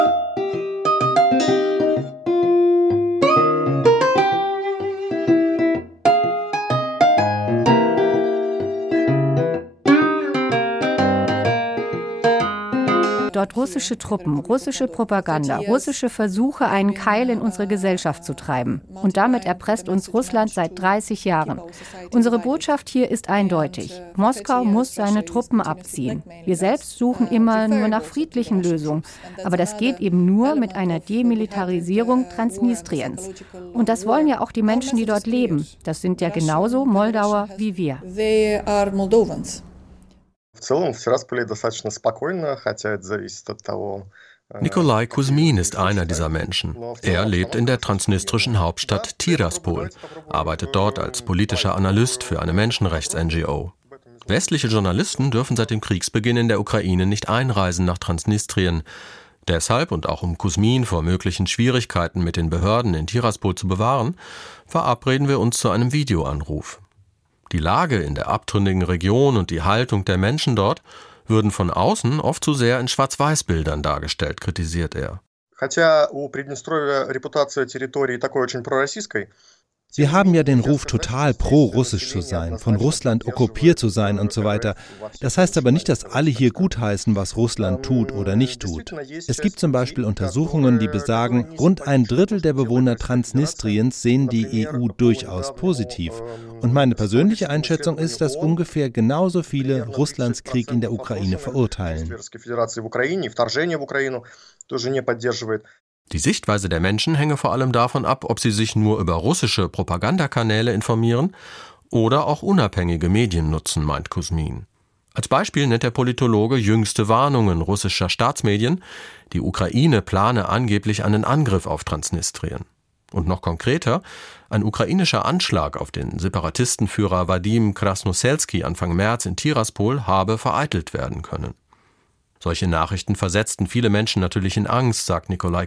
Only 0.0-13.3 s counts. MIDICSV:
0, 0, Header, 1, 3, 480
1, 0, Start_track
1, 0, Key_signature, -4, "minor"
1, 0, Tempo, 475059
1, 56, Time_signature, 4, 2, 24, 8
1, 13429, End_track
2, 0, Start_track
2, 0, Title_t, "Resonator guitar played with a steel bar"
2, 0, Program_c, 0, 25
2, 0, Note_on_c, 0, 77, 100
2, 555, Note_off_c, 0, 77, 0
2, 555, Note_on_c, 0, 75, 100
2, 833, Note_off_c, 0, 75, 0
2, 860, Note_on_c, 0, 75, 87
2, 1003, Note_off_c, 0, 75, 0
2, 1015, Note_on_c, 0, 75, 82
2, 1170, Note_off_c, 0, 75, 0
2, 1174, Note_on_c, 0, 77, 92
2, 2104, Note_off_c, 0, 77, 0
2, 3257, Note_on_c, 0, 75, 97
2, 3875, Note_off_c, 0, 75, 0
2, 3893, Note_on_c, 0, 70, 87
2, 4047, Note_off_c, 0, 70, 0
2, 4052, Note_on_c, 0, 72, 99
2, 4207, Note_off_c, 0, 72, 0
2, 4219, Note_on_c, 0, 67, 96
2, 5613, Note_off_c, 0, 67, 0
2, 6116, Note_on_c, 0, 77, 106
2, 6582, Note_off_c, 0, 77, 0
2, 6600, Note_on_c, 0, 80, 77
2, 6764, Note_off_c, 0, 80, 0
2, 6770, Note_on_c, 0, 75, 83
2, 7068, Note_off_c, 0, 75, 0
2, 7079, Note_on_c, 0, 77, 101
2, 7243, Note_off_c, 0, 77, 0
2, 7255, Note_on_c, 0, 80, 95
2, 7716, Note_off_c, 0, 80, 0
2, 7738, Note_on_c, 0, 82, 107
2, 9131, Note_off_c, 0, 82, 0
2, 9977, Note_on_c, 0, 63, 102
2, 10447, Note_off_c, 0, 63, 0
2, 10451, Note_on_c, 0, 60, 83
2, 10619, Note_off_c, 0, 60, 0
2, 10626, Note_on_c, 0, 58, 86
2, 10934, Note_on_c, 0, 60, 97
2, 10935, Note_off_c, 0, 58, 0
2, 11085, Note_off_c, 0, 60, 0
2, 11097, Note_on_c, 0, 60, 96
2, 11383, Note_off_c, 0, 60, 0
2, 11395, Note_on_c, 0, 60, 87
2, 11563, Note_off_c, 0, 60, 0
2, 11567, Note_on_c, 0, 58, 79
2, 12354, Note_off_c, 0, 58, 0
2, 12366, Note_on_c, 0, 58, 84
2, 12522, Note_off_c, 0, 58, 0
2, 12528, Note_on_c, 0, 56, 81
2, 12998, Note_off_c, 0, 56, 0
2, 13010, Note_on_c, 0, 56, 78
2, 13429, Note_off_c, 0, 56, 0
2, 13429, End_track
3, 0, Start_track
3, 0, Title_t, "Steel-string acoustic guitar"
3, 0, Program_c, 1, 25
3, 53, Note_on_c, 1, 41, 71
3, 371, Note_on_c, 1, 67, 65
3, 500, Note_off_c, 1, 41, 0
3, 537, Note_on_c, 1, 53, 67
3, 982, Note_off_c, 1, 53, 0
3, 1019, Note_on_c, 1, 48, 72
3, 1325, Note_on_c, 1, 60, 62
3, 1411, Note_off_c, 1, 60, 0
3, 1411, Note_on_c, 1, 63, 48
3, 1462, Note_off_c, 1, 48, 0
3, 1486, Note_off_c, 1, 67, 0
3, 1491, Note_on_c, 1, 53, 66
3, 1498, Note_on_c, 1, 67, 73
3, 1804, Note_off_c, 1, 63, 0
3, 1816, Note_on_c, 1, 63, 67
3, 1938, Note_off_c, 1, 53, 0
3, 1955, Note_off_c, 1, 67, 0
3, 1960, Note_off_c, 1, 63, 0
3, 1985, Note_on_c, 1, 49, 68
3, 2287, Note_on_c, 1, 65, 62
3, 2425, Note_off_c, 1, 49, 0
3, 2451, Note_on_c, 1, 53, 61
3, 2898, Note_off_c, 1, 53, 0
3, 2932, Note_on_c, 1, 44, 71
3, 3247, Note_on_c, 1, 61, 62
3, 3378, Note_off_c, 1, 44, 0
3, 3397, Note_on_c, 1, 51, 71
3, 3700, Note_on_c, 1, 49, 66
3, 3714, Note_off_c, 1, 51, 0
3, 3874, Note_off_c, 1, 49, 0
3, 3874, Note_off_c, 1, 61, 0
3, 3878, Note_on_c, 1, 48, 69
3, 3894, Note_off_c, 1, 65, 0
3, 4196, Note_on_c, 1, 67, 72
3, 4330, Note_off_c, 1, 48, 0
3, 4363, Note_on_c, 1, 52, 58
3, 4812, Note_off_c, 1, 52, 0
3, 4850, Note_on_c, 1, 43, 73
3, 5163, Note_on_c, 1, 64, 59
3, 5295, Note_off_c, 1, 43, 0
3, 5324, Note_off_c, 1, 64, 0
3, 5329, Note_on_c, 1, 52, 76
3, 5336, Note_on_c, 1, 64, 62
3, 5632, Note_off_c, 1, 64, 0
3, 5644, Note_on_c, 1, 64, 65
3, 5774, Note_off_c, 1, 52, 0
3, 5791, Note_off_c, 1, 64, 0
3, 5806, Note_on_c, 1, 41, 76
3, 5836, Note_off_c, 1, 67, 0
3, 6124, Note_on_c, 1, 68, 68
3, 6252, Note_off_c, 1, 41, 0
3, 6299, Note_on_c, 1, 53, 62
3, 6739, Note_off_c, 1, 53, 0
3, 6773, Note_on_c, 1, 48, 69
3, 7081, Note_on_c, 1, 63, 68
3, 7215, Note_off_c, 1, 48, 0
3, 7246, Note_on_c, 1, 44, 69
3, 7555, Note_off_c, 1, 44, 0
3, 7556, Note_on_c, 1, 46, 68
3, 7708, Note_off_c, 1, 63, 0
3, 7709, Note_off_c, 1, 68, 0
3, 7726, Note_off_c, 1, 46, 0
3, 7739, Note_on_c, 1, 48, 75
3, 7743, Note_on_c, 1, 52, 66
3, 7751, Note_on_c, 1, 58, 65
3, 7758, Note_on_c, 1, 64, 61
3, 7766, Note_on_c, 1, 67, 71
3, 8044, Note_off_c, 1, 67, 0
3, 8056, Note_on_c, 1, 67, 75
3, 8178, Note_off_c, 1, 48, 0
3, 8207, Note_off_c, 1, 52, 0
3, 8219, Note_on_c, 1, 52, 66
3, 8658, Note_off_c, 1, 52, 0
3, 8689, Note_on_c, 1, 43, 79
3, 8994, Note_off_c, 1, 64, 0
3, 9006, Note_on_c, 1, 64, 67
3, 9133, Note_off_c, 1, 43, 0
3, 9169, Note_on_c, 1, 49, 69
3, 9464, Note_on_c, 1, 52, 69
3, 9476, Note_off_c, 1, 49, 0
3, 9631, Note_off_c, 1, 64, 0
3, 9636, Note_off_c, 1, 67, 0
3, 9638, Note_off_c, 1, 58, 0
3, 9638, Note_on_c, 1, 41, 70
3, 9640, Note_off_c, 1, 52, 0
3, 9957, Note_on_c, 1, 67, 63
3, 10088, Note_off_c, 1, 41, 0
3, 10117, Note_on_c, 1, 53, 67
3, 10567, Note_off_c, 1, 53, 0
3, 10602, Note_on_c, 1, 48, 65
3, 10919, Note_on_c, 1, 63, 62
3, 11051, Note_off_c, 1, 48, 0
3, 11094, Note_on_c, 1, 43, 66
3, 11395, Note_off_c, 1, 43, 0
3, 11399, Note_on_c, 1, 44, 70
3, 11548, Note_off_c, 1, 67, 0
3, 11549, Note_off_c, 1, 63, 0
3, 11569, Note_off_c, 1, 44, 0
3, 11577, Note_on_c, 1, 46, 70
3, 11894, Note_on_c, 1, 68, 59
3, 12019, Note_off_c, 1, 46, 0
3, 12051, Note_on_c, 1, 53, 66
3, 12497, Note_off_c, 1, 53, 0
3, 12539, Note_on_c, 1, 41, 74
3, 12856, Note_on_c, 1, 60, 63
3, 12981, Note_off_c, 1, 41, 0
3, 13002, Note_on_c, 1, 53, 65
3, 13005, Note_off_c, 1, 68, 0
3, 13009, Note_on_c, 1, 65, 71
3, 13165, Note_off_c, 1, 65, 0
3, 13165, Note_on_c, 1, 68, 56
3, 13316, Note_off_c, 1, 60, 0
3, 13320, Note_on_c, 1, 60, 55
3, 13429, Note_off_c, 1, 53, 0
3, 13429, Note_off_c, 1, 60, 0
3, 13429, Note_off_c, 1, 68, 0
3, 13429, End_track
0, 0, End_of_file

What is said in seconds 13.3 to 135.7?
dort russische Truppen, russische Propaganda, russische Versuche, einen Keil in unsere Gesellschaft zu treiben. Und damit erpresst uns Russland seit 30 Jahren. Unsere Botschaft hier ist eindeutig. Moskau muss seine Truppen abziehen. Wir selbst suchen immer nur nach friedlichen Lösungen. Aber das geht eben nur mit einer Demilitarisierung Transnistriens. Und das wollen ja auch die Menschen, die dort leben. Das sind ja genauso Moldauer wie wir. They are Moldovans. Э, Nikolai Kuzmin ist einer dieser Menschen. Er lebt in der transnistrischen Hauptstadt Tiraspol, arbeitet dort als politischer Analyst für eine Menschenrechts-NGO. Westliche Journalisten dürfen seit dem Kriegsbeginn in der Ukraine nicht einreisen nach Transnistrien. Deshalb und auch um Kuzmin vor möglichen Schwierigkeiten mit den Behörden in Tiraspol zu bewahren, verabreden wir uns zu einem Videoanruf. Die Lage in der abtrünnigen Region und die Haltung der Menschen dort würden von außen oft zu sehr in Schwarz-Weiß-Bildern dargestellt, kritisiert er. Хотя у Приднестровья репутация территории такой очень пророссийской, wir haben ja den Ruf, total pro-russisch zu sein, von Russland okkupiert zu sein und so weiter. Das heißt aber nicht, dass alle hier gutheißen, was Russland tut oder nicht tut. Es gibt zum Beispiel Untersuchungen, die besagen, rund ein Drittel der Bewohner Transnistriens sehen die EU durchaus positiv. Und meine persönliche Einschätzung ist, dass ungefähr genauso viele Russlands Krieg in der Ukraine verurteilen. Die Sichtweise der Menschen hänge vor allem davon ab, ob sie sich nur über russische Propagandakanäle informieren oder auch unabhängige Medien nutzen, meint Kuzmin. Als Beispiel nennt der Politologe jüngste Warnungen russischer Staatsmedien, die Ukraine plane angeblich einen Angriff auf Transnistrien. Und noch konkreter, ein ukrainischer Anschlag auf den Separatistenführer Vadim Krasnoselski Anfang März in Tiraspol habe vereitelt werden können. Solche Nachrichten versetzten viele Menschen natürlich in Angst, sagt Nikolai